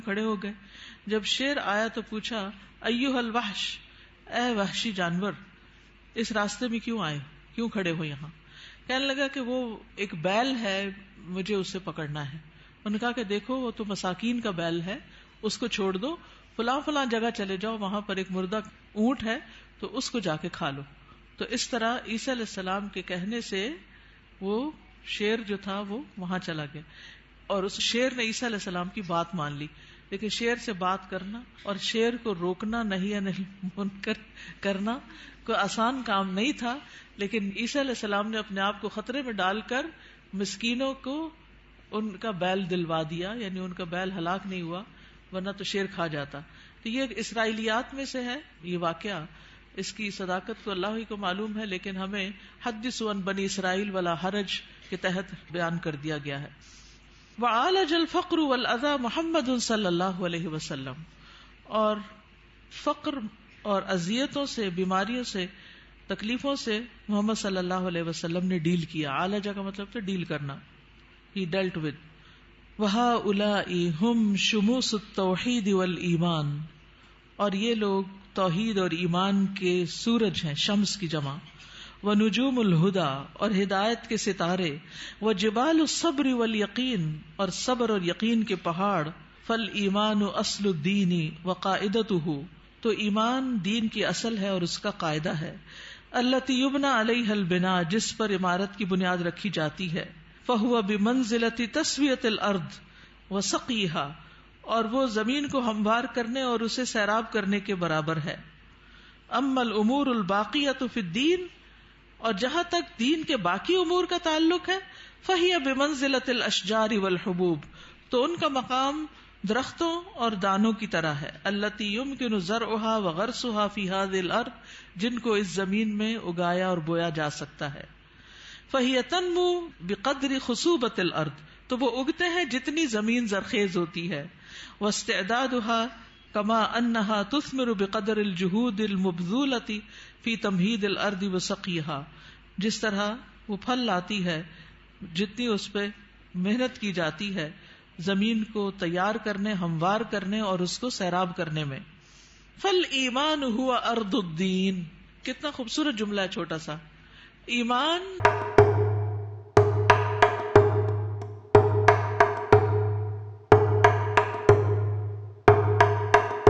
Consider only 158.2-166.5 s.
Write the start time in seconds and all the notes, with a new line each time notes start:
158.25 darbuka tek
158.42 darbuka ka
158.58 darbuka dum
159.57 darbuka dum
159.90 darbuka tek
160.22 darbuka tek
160.39 darbuka ka
160.56 darbuka dum
160.88 darbuka ka
161.22 darbuka ka
161.55 darbuka dum
161.88 darbuka tek
162.20 darbuka tek
162.37 darbuka ka
162.52 darbuka dum
163.52 darbuka dum
163.84 darbuka tek
164.17 darbuka tek
164.34 darbuka ka
164.49 darbuka dum
165.48 darbuka dum
165.80 darbuka tek
166.14 darbuka tek
166.31 darbuka ka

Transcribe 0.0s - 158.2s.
کھڑے ہو گئے۔ جب شیر آیا تو پوچھا ایو الوحش، اے وحشی جانور، اس راستے میں کیوں آئے؟ کیوں کھڑے ہو یہاں؟ کہنے لگا کہ وہ ایک بیل ہے، مجھے اسے پکڑنا ہے۔ انہوں نے کہا کہ دیکھو، وہ تو مساکین کا بیل ہے، اس کو چھوڑ دو، فلاں فلاں جگہ چلے جاؤ، وہاں پر ایک مردہ اونٹ ہے، تو اس کو جا کے کھا لو۔ تو اس طرح عیسی علیہ السلام کے کہنے سے وہ شیر جو تھا، وہ وہاں چلا گیا۔ اور اس شیر نے عیسیٰ علیہ السلام کی بات مان لی۔ لیکن شیر سے بات کرنا اور شیر کو روکنا نہیں یا نہیں، منکر کرنا کوئی آسان کام نہیں تھا، لیکن عیسی علیہ السلام نے اپنے آپ کو خطرے میں ڈال کر مسکینوں کو ان کا بیل دلوا دیا یعنی ان کا بیل ہلاک نہیں ہوا، ورنہ تو شیر کھا جاتا۔ تو یہ اسرائیلیات میں سے ہے، یہ واقعہ۔ اس کی صداقت تو اللہ ہی کو معلوم ہے، لیکن ہمیں حد سون بنی اسرائیل والا حرج کے تحت بیان کر دیا گیا ہے۔ وہ آلج الفقر والأذى محمد صلی اللہ علیہ وسلم۔ اور فقر اور اذیتوں سے، بیماریوں سے، تکلیفوں سے محمد صلی اللہ علیہ وسلم نے ڈیل کیا۔ آلجا کا مطلب تھا ڈیل کرنا۔ ہی ڈیلٹ ود وہا الا ہم شموس توحید ایمان اور یہ لوگ توحید اور ایمان کے سورج ہیں، شمس کی جمع۔ وہ نجوم الہدا اور ہدایت کے ستارے۔ وہ جبال الصبر والیقین اور صبر اور یقین کے پہاڑ۔ فل ایمان و اصل الدینی و قاعدت تو ایمان دین کی اصل ہے اور اس کا قاعدہ ہے۔ اللہ تیبنا علیہ البنا جس پر عمارت کی بنیاد رکھی جاتی ہے۔ فہو بمنزلتی تصویت الارض و سقیحا اور وہ زمین کو ہموار کرنے اور اسے سیراب کرنے کے برابر ہے۔ ام الامور الباقیت فی الدین، اور جہاں تک دین کے باقی امور کا تعلق ہے، فہی اب منزلت الاشجار والحبوب، تو ان کا مقام درختوں اور دانوں کی طرح ہے۔ اللہ تیم کے نظر احا وغیر سہا فی الارض، جن کو اس زمین میں اگایا اور بویا جا سکتا ہے۔ فہی تنمو بقدر خصوبت الارض تو وہ اگتے ہیں جتنی زمین زرخیز ہوتی ہے۔ وسطاد کما انہا تثمر بقدر الجہود المبذولتی فی تمہید الارض وسقیہا جس طرح وہ پھل لاتی ہے، جتنی اس پہ محنت کی جاتی ہے، زمین کو تیار کرنے، ہموار کرنے اور اس کو سیراب کرنے میں۔ فل ایمان ہوا ارد الدین کتنا خوبصورت جملہ ہے، چھوٹا سا۔ ایمان